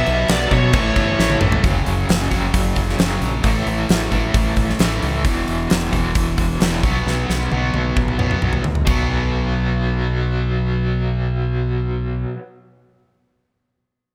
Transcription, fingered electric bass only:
0.07 0.23 B1 medium
0.29 0.46 B1 loud
0.52 0.75 B2 loud
0.74 0.90 A1 medium
0.96 1.13 G1 medium
1.19 1.35 A1 medium
1.41 1.58 A1 loud
1.64 1.82 F#1 loud
1.86 2.05 F#1 medium
2.09 2.27 F#1 medium
2.32 2.50 F#1 medium
2.54 2.72 F#1 medium
2.77 2.95 F#1 medium
2.99 3.17 F#1 medium
3.21 3.40 A#1 medium
3.44 3.62 A1 medium
3.67 3.85 A1 medium
3.89 4.08 A1 medium
4.12 4.30 A1 medium
4.34 4.71 A1 medium
4.80 4.98 A1 medium
5.03 5.26 C#2 medium
5.25 5.43 E1 medium
5.48 5.66 E1 medium
5.71 5.89 E1 medium
5.93 6.11 E1 medium
6.15 6.34 E1 medium
6.38 6.56 E1 medium
6.61 6.80 E1 medium
6.83 7.02 B1 medium
7.06 7.25 B1 medium
7.29 7.47 B1 medium
7.52 7.70 B1 medium
7.74 7.92 B1 medium
7.97 8.34 B1 medium
8.42 8.61 B1 medium
8.64 8.83 D2 medium
8.87 12.24 B1 medium

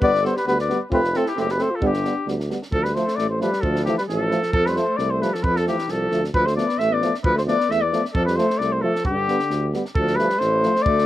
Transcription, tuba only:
0.01 0.26 G1 medium
0.46 0.71 D2 medium
0.91 1.16 F1 medium
1.37 1.61 F#1 medium
1.82 2.07 G1 medium
2.26 2.51 D2 medium
2.71 2.96 D2 medium
3.17 3.42 A1 medium
3.63 3.88 D2 medium
4.09 4.33 A1 medium
4.54 4.78 F2 medium
4.98 5.23 C2 medium
5.43 5.68 F2 medium
5.89 6.09 C2 medium
6.11 6.31 D2 medium
6.33 6.58 D2 medium
6.78 7.03 A1 medium
7.24 7.49 D2 medium
7.69 7.94 E2 medium
8.15 8.39 F2 medium
8.59 8.84 C2 medium
9.05 9.30 G2 medium
9.50 9.75 D2 medium
9.96 10.21 D2 medium
10.40 10.66 A1 medium
10.86 11.06 D2 medium

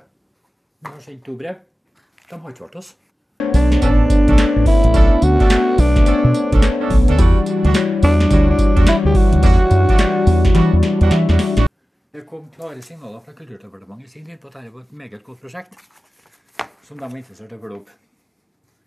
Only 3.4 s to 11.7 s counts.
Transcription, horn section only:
3.82 4.03 C#4 medium
3.82 4.03 D4 medium
3.82 4.03 A4 medium
4.28 4.44 C#4 medium
4.28 4.44 D4 medium
4.28 4.44 A4 medium
4.94 5.15 C#4 loud
4.94 5.15 D4 medium
4.94 5.15 A4 loud
5.40 5.56 C#4 medium
5.40 5.56 D4 medium
5.40 5.56 A4 medium
6.06 6.27 C#4 medium
6.06 6.28 D4 medium
6.06 6.28 A4 medium
6.52 6.68 C#4 medium
6.52 6.68 D4 medium
6.52 6.68 A4 medium
6.80 6.96 C#4 medium
6.80 6.96 D4 medium
6.80 6.96 A4 medium
7.08 7.24 C#4 medium
7.08 7.17 D4 medium
7.08 7.24 A4 medium
7.18 7.40 G3 loud
7.18 7.40 D4 medium
7.18 7.40 F#4 loud
7.64 7.80 G3 medium
7.64 7.80 D4 medium
7.64 7.80 F#4 medium
8.30 8.52 G3 medium
8.30 8.52 D4 medium
8.30 8.52 F#4 medium
8.76 8.92 G3 medium
8.76 8.92 D4 medium
8.76 8.93 F#4 medium
9.43 9.64 G3 loud
9.43 9.64 D4 medium
9.43 9.64 F#4 loud
9.89 10.04 G3 medium
9.89 10.05 D4 medium
9.89 10.05 F#4 medium
10.55 10.76 G3 medium
10.55 10.76 D4 medium
10.55 10.76 F#4 medium
11.01 11.17 G3 medium
11.01 11.17 D4 medium
11.01 11.17 F#4 medium
11.29 11.45 G3 medium
11.29 11.45 D4 medium
11.29 11.45 F#4 medium
11.57 11.67 G3 medium
11.57 11.66 D4 medium
11.57 11.67 F#4 medium

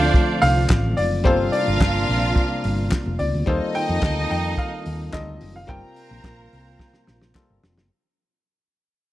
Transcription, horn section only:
0.00 0.94 A3 medium
0.00 0.94 F4 medium
0.00 0.94 C5 loud
1.25 3.16 F3 medium
1.25 3.16 D4 medium
1.25 3.16 A#4 loud
3.47 5.37 A#3 medium
3.47 5.37 A4 medium
3.47 5.37 D#5 loud
5.69 7.59 A#3 medium
5.69 7.59 F4 medium
5.69 7.59 C5 loud

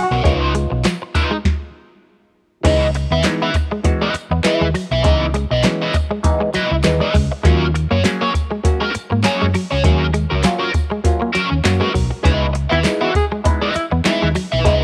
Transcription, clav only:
0.03 0.22 F#4 loud
0.24 2.60 B3 medium
0.24 2.61 D#4 soft
0.24 2.61 F4 medium
0.24 1.70 C#5 loud
2.63 2.90 E3 medium
2.63 2.90 G#3 medium
2.63 2.90 B3 medium
2.63 2.91 D#4 loud
3.23 3.50 E3 medium
3.23 3.50 G#3 medium
3.23 3.50 B3 loud
3.23 3.51 D#4 loud
3.83 4.10 E3 medium
3.83 4.10 G#3 medium
3.83 4.10 B3 medium
3.83 4.11 F#4 loud
4.43 4.70 E3 medium
4.43 4.70 G#3 medium
4.43 4.70 B3 medium
4.43 4.70 E4 loud
5.03 5.29 E3 medium
5.03 5.30 G#3 medium
5.03 5.30 B3 medium
5.03 5.30 D#4 loud
5.63 5.90 E3 medium
5.63 5.90 G#3 medium
5.63 5.90 B3 medium
5.63 5.91 C#4 loud
6.23 6.50 E3 medium
6.23 6.50 G#3 medium
6.23 6.50 B3 medium
6.23 6.50 D#4 loud
6.83 7.10 E3 medium
6.83 7.10 G#3 medium
6.83 7.10 B3 medium
6.83 7.10 D#4 medium
7.43 7.70 F#3 medium
7.43 7.70 A#3 medium
7.43 7.70 C#4 medium
7.43 7.70 F4 loud
8.03 8.30 F#3 loud
8.03 8.30 A#3 medium
8.03 8.30 C#4 medium
8.03 8.31 G#4 loud
8.63 8.90 F#3 medium
8.63 8.90 A#3 medium
8.63 8.90 C#4 medium
8.63 8.91 F#4 medium
9.24 9.50 F#3 medium
9.24 9.50 A#3 medium
9.24 9.50 C#4 medium
9.24 9.51 G#4 loud
9.84 10.10 F#3 medium
9.84 10.10 A#3 medium
9.84 10.10 C#4 medium
9.84 10.10 G#4 loud
10.44 10.70 F#3 loud
10.44 10.70 A#3 medium
10.44 10.71 C#4 medium
10.44 10.71 F4 loud
11.04 11.30 F#3 medium
11.04 11.30 A#3 medium
11.04 11.31 C#4 medium
11.04 11.31 F4 loud
11.64 11.90 F#3 medium
11.64 11.91 A#3 medium
11.64 11.91 C#4 medium
11.64 11.91 F#4 loud
11.64 11.80 C#5 medium
11.81 11.94 B4 medium
11.94 12.22 A#4 medium
12.23 12.50 G#3 loud
12.23 12.50 B3 medium
12.23 12.51 D#4 medium
12.23 12.51 E4 loud
12.83 13.10 G#3 loud
12.83 13.10 B3 medium
12.83 13.11 D#4 loud
12.83 13.11 E4 loud
13.44 13.71 G#3 medium
13.44 13.71 B3 medium
13.44 13.71 D#4 medium
13.44 13.72 E4 loud
14.04 14.31 G#3 medium
14.04 14.31 B3 medium
14.04 14.32 D#4 medium
14.04 14.32 E4 loud
14.64 14.84 G#3 medium
14.64 14.84 B3 medium
14.64 14.84 D#4 medium
14.64 14.84 E4 loud

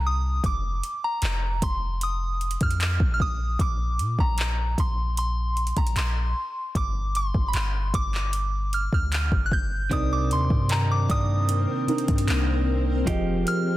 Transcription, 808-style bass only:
0.00 0.40 C2 loud
0.44 0.81 F1 loud
1.22 1.60 F1 loud
1.62 2.57 F1 loud
2.61 2.99 F2 medium
3.00 3.57 A#1 loud
3.59 4.00 A#1 loud
3.99 4.17 A#2 medium
4.19 4.75 A#1 loud
4.78 5.73 A#1 loud
5.77 5.95 A#1 loud
5.96 6.34 A#1 loud
6.75 7.32 G1 loud
7.35 7.53 G1 loud
7.54 7.92 G1 loud
7.94 8.88 G1 loud
8.93 9.30 D2 loud
9.32 9.89 G1 medium
9.91 10.32 C2 loud
10.30 10.49 D#2 loud
10.50 11.07 G2 loud
11.10 11.66 G2 loud
12.08 12.27 G2 loud
12.28 13.04 C2 loud
13.07 13.45 F1 loud

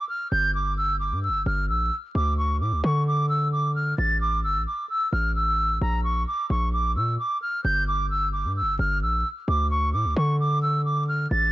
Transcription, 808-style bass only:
0.32 1.13 G1 loud
1.12 1.31 G2 loud
1.29 1.45 G1 loud
1.46 1.71 G1 loud
1.69 1.91 A#1 loud
2.15 2.62 D2 loud
2.61 2.74 A2 loud
2.72 2.83 D2 loud
2.84 3.94 D3 loud
3.98 4.45 A1 loud
4.44 4.57 G1 loud
4.55 4.66 A1 loud
5.13 5.79 A1 loud
5.81 6.25 A#1 loud
6.50 6.97 A#1 loud
6.96 7.18 A#2 loud
7.65 8.46 G1 loud
8.45 8.63 G2 loud
8.62 8.78 G1 loud
8.79 9.04 G1 loud
9.02 9.24 A#1 loud
9.48 9.95 D2 loud
9.94 10.07 A2 loud
10.05 10.16 D2 loud
10.17 11.27 D3 loud
11.31 11.52 A1 loud

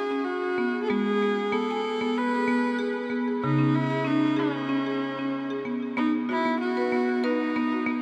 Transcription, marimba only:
0.00 0.11 G#4 medium
0.11 0.42 C#4 medium
0.44 0.57 G#4 medium
0.58 0.89 B3 medium
0.90 3.40 G#3 medium
0.90 1.21 B3 medium
1.22 1.53 G#4 medium
1.52 1.69 B3 medium
1.71 2.02 G#5 medium
2.01 2.33 B3 medium
2.35 2.48 G#4 medium
2.48 2.79 B3 medium
2.79 3.11 G#4 medium
3.10 3.28 B3 medium
3.28 3.60 G#4 medium
3.44 5.93 C#3 medium
3.59 3.91 C#4 medium
3.90 4.06 G#4 medium
4.04 4.37 C#4 medium
4.37 4.69 G#4 medium
4.69 4.87 C#4 medium
4.86 5.19 G#4 medium
5.19 5.50 C#4 medium
5.50 5.65 G#4 medium
5.65 5.96 B3 medium
5.97 6.29 B3 medium
6.29 6.46 F#4 medium
6.45 6.77 B3 medium
6.77 6.92 B4 medium
6.92 7.24 B3 medium
7.24 7.55 B4 medium
7.56 7.73 B3 medium
7.72 7.87 F#4 medium
7.87 8.02 B3 medium

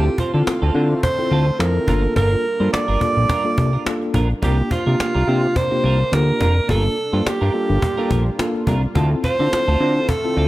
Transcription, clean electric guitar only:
0.06 muted clean electric guitar stroke soft
0.18 0.30 C4 medium
0.18 0.31 F4 medium
0.18 0.31 C5 medium
0.34 0.44 C4 medium
0.34 0.44 F4 medium
0.34 0.43 A4 medium
0.62 0.73 C4 medium
0.62 0.74 F4 medium
0.62 0.74 A4 medium
0.74 0.87 C4 medium
0.74 0.87 F4 medium
0.74 0.88 C5 medium
0.90 muted clean electric guitar stroke medium
1.19 muted clean electric guitar stroke soft
1.31 1.47 C4 medium
1.31 1.47 F4 medium
1.31 1.46 A4 loud
1.47 muted clean electric guitar stroke soft
1.75 muted clean electric guitar stroke medium
1.87 2.03 D4 medium
1.87 2.04 F4 medium
1.87 2.02 A#4 loud
2.04 muted clean electric guitar stroke soft
2.16 2.32 D4 loud
2.16 2.32 F4 medium
2.16 2.31 A#4 loud
2.32 muted clean electric guitar stroke medium
2.44 muted clean electric guitar stroke soft
2.60 2.71 D4 soft
2.60 2.70 F4 medium
2.60 2.70 C5 medium
2.72 muted clean electric guitar stroke soft
2.88 2.99 D4 medium
2.88 3.00 F4 medium
2.88 3.01 A#4 medium
3.01 muted clean electric guitar stroke soft
3.17 muted clean electric guitar stroke soft
3.29 3.45 D4 medium
3.29 3.45 F4 medium
3.29 3.44 A#4 loud
3.45 muted clean electric guitar stroke medium
3.57 muted clean electric guitar stroke soft
3.73 3.84 D4 soft
3.73 3.84 F4 medium
3.73 3.83 A#4 medium
3.86 muted clean electric guitar stroke soft
4.02 muted clean electric guitar stroke soft
4.14 4.30 D4 medium
4.14 4.30 F4 loud
4.14 4.28 A#4 loud
4.30 muted clean electric guitar stroke medium
4.42 4.58 D4 loud
4.42 4.58 F4 loud
4.42 4.57 A#4 loud
4.58 muted clean electric guitar stroke soft
4.71 4.83 D4 medium
4.71 4.83 F4 medium
4.71 4.84 C5 medium
4.86 4.97 D4 medium
4.86 4.97 F4 medium
4.86 4.96 A#4 medium
4.99 muted clean electric guitar stroke soft
5.14 5.26 D4 medium
5.14 5.27 F4 medium
5.14 5.27 A#4 medium
5.27 5.39 D4 medium
5.27 5.40 F4 medium
5.27 5.40 C5 medium
5.71 muted clean electric guitar stroke medium
5.84 6.00 D4 medium
5.84 6.00 F4 loud
5.84 5.99 A#4 loud
6.00 muted clean electric guitar stroke soft
6.28 muted clean electric guitar stroke soft
6.40 6.56 D4 medium
6.40 6.56 F4 medium
6.40 6.55 A#4 loud
6.56 muted clean electric guitar stroke soft
6.69 6.84 D4 loud
6.69 6.85 F4 loud
6.69 6.83 A#4 loud
6.84 muted clean electric guitar stroke soft
6.97 muted clean electric guitar stroke soft
7.12 7.23 D4 medium
7.12 7.23 F4 medium
7.12 7.22 C5 medium
7.25 muted clean electric guitar stroke soft
7.41 7.52 D4 medium
7.41 7.53 F4 medium
7.41 7.53 A#4 medium
7.54 muted clean electric guitar stroke soft
7.69 muted clean electric guitar stroke soft
7.82 muted clean electric guitar stroke soft
7.97 8.09 D4 medium
7.97 8.10 F4 medium
7.97 8.10 A#4 medium
8.10 8.22 D4 medium
8.10 8.23 F4 medium
8.10 8.23 A#4 medium
8.26 muted clean electric guitar stroke medium
8.55 muted clean electric guitar stroke soft
8.67 8.83 D4 medium
8.67 8.83 F4 medium
8.67 8.81 A#4 medium
8.83 muted clean electric guitar stroke soft
8.95 9.11 C4 medium
8.95 9.11 F4 loud
8.95 9.10 A4 loud
9.11 muted clean electric guitar stroke soft
9.23 9.36 C4 medium
9.23 9.36 F4 medium
9.23 9.37 C5 medium
9.39 9.50 C4 medium
9.39 9.50 F4 medium
9.39 9.49 A4 medium
9.67 9.79 C4 medium
9.67 9.80 F4 medium
9.67 9.80 A4 medium
9.80 9.92 C4 medium
9.80 9.93 F4 medium
9.80 9.93 C5 medium
10.24 muted clean electric guitar stroke soft
10.36 10.47 C4 medium
10.36 10.47 F4 medium
10.36 10.47 A4 loud

